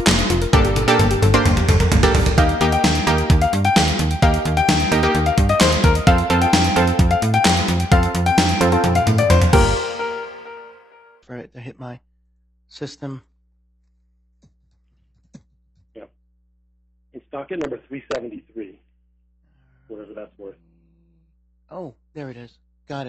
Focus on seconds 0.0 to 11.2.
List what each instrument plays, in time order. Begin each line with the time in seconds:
Already playing: synth pluck A#3 D4 F4 A#4
0.07 fm bass F1, synth arpeggio sound A#3, snare, clap, closed hi-hat
0.19 synth arpeggio sound D4, closed hi-hat
0.30 fm bass F1, synth arpeggio sound F4, closed hi-hat
0.42 synth arpeggio sound A#4, closed hi-hat
0.53 fm bass G1, synth pluck A#3 D4 G4 A4, synth arpeggio sound A#3, kick, closed hi-hat, high tom
0.65 synth arpeggio sound G4, closed hi-hat
0.76 synth arpeggio sound A4, closed hi-hat, high tom
0.88 synth pluck A#3 D4 G4 A4, synth arpeggio sound A#4, closed hi-hat
0.99 fm bass G1, synth arpeggio sound A#3, closed hi-hat, mid tom
1.11 synth arpeggio sound G4, closed hi-hat
1.22 fm bass G1, synth arpeggio sound A4, closed hi-hat, mid tom
1.34 synth pluck A#3 D4 G4 C5, synth arpeggio sound A#4, closed hi-hat
1.45 fm bass G1, synth arpeggio sound A#3, closed hi-hat, mid tom
1.57 synth arpeggio sound G4, closed hi-hat, mid tom
1.68 fm bass G1, synth arpeggio sound A4, closed hi-hat, mid tom
1.80 synth arpeggio sound A#4, closed hi-hat, mid tom
1.92 fm bass G1, synth arpeggio sound A#3, closed hi-hat, floor tom
2.03 synth pluck A#3 D4 G4 A4, synth arpeggio sound G4, closed hi-hat, floor tom
2.15 fm bass G1, synth arpeggio sound A4, floor tom, open hi-hat
2.26 synth arpeggio sound A#4, closed hi-hat, floor tom
2.38 fm bass D#2, synth pluck A#3 D#4 G4, grand piano F5, kick, closed hi-hat
2.49 closed hi-hat
2.61 fm bass D#2, synth pluck A#3 D#4 G4, closed hi-hat
2.72 grand piano G5, closed hi-hat
2.84 fm bass D#2, snare, closed hi-hat
2.95 closed hi-hat
3.07 fm bass D#2, synth pluck A#3 D#4 G4, closed hi-hat
3.18 closed hi-hat
3.30 fm bass D#2, kick, closed hi-hat
3.41 grand piano F5, closed hi-hat
3.53 fm bass G2, closed hi-hat
3.65 grand piano G5, closed hi-hat
3.76 fm bass D#2, snare, closed hi-hat
3.88 closed hi-hat
3.99 fm bass D#2, closed hi-hat
4.11 closed hi-hat
4.22 fm bass D#2, synth pluck A#3 D#4 G4, grand piano F5, kick, closed hi-hat
4.34 closed hi-hat
4.45 fm bass D#2, closed hi-hat
4.57 grand piano G5, closed hi-hat
4.69 fm bass D#2, snare, closed hi-hat
4.80 closed hi-hat
4.92 fm bass D#2, synth pluck A#3 D#4 G4, closed hi-hat
5.03 synth pluck A#3 D#4 G4, closed hi-hat
5.15 fm bass D#2, closed hi-hat
5.26 grand piano F5, closed hi-hat
5.38 fm bass G2, kick, closed hi-hat
5.49 grand piano D#5, closed hi-hat
5.61 fm bass D#2, grand piano C5, snare, clap, closed hi-hat
5.72 closed hi-hat
5.84 fm bass D#2, grand piano A#4, kick, closed hi-hat
5.95 closed hi-hat
6.07 fm bass F2, synth pluck C4 F4 A4, grand piano F5, kick, closed hi-hat
6.18 closed hi-hat
6.30 fm bass F2, synth pluck C4 F4 A4, closed hi-hat
6.42 grand piano G5, closed hi-hat
6.53 fm bass F2, snare, closed hi-hat
6.64 closed hi-hat
6.76 fm bass F2, synth pluck C4 F4 A4, closed hi-hat
6.87 closed hi-hat
6.99 fm bass F2, kick, closed hi-hat
7.11 grand piano F5, closed hi-hat
7.22 fm bass A2, closed hi-hat
7.34 grand piano G5, closed hi-hat
7.45 fm bass F2, snare, clap, closed hi-hat
7.57 closed hi-hat
7.68 fm bass F2, closed hi-hat
7.80 closed hi-hat
7.92 fm bass F2, synth pluck C4 F4 A4, grand piano F5, kick, closed hi-hat
8.03 closed hi-hat
8.15 fm bass F2, closed hi-hat
8.26 grand piano G5, closed hi-hat
8.38 fm bass F2, snare, closed hi-hat
8.49 closed hi-hat
8.61 fm bass F2, synth pluck C4 F4 A4, closed hi-hat
8.72 synth pluck C4 F4 A4, closed hi-hat
8.84 fm bass F2, closed hi-hat, high tom
8.95 grand piano F5, closed hi-hat
9.07 fm bass A2, closed hi-hat, mid tom
9.18 grand piano D5, closed hi-hat
9.30 fm bass F2, grand piano C5, closed hi-hat, mid tom
9.42 closed hi-hat, mid tom
9.53 fm bass G1, synth pluck A#3 F4 G4, grand piano A#4, kick, crash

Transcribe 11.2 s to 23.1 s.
for it to hit my system. Yeah. It's docket number 373, whatever that's worth. Oh, there it is. Got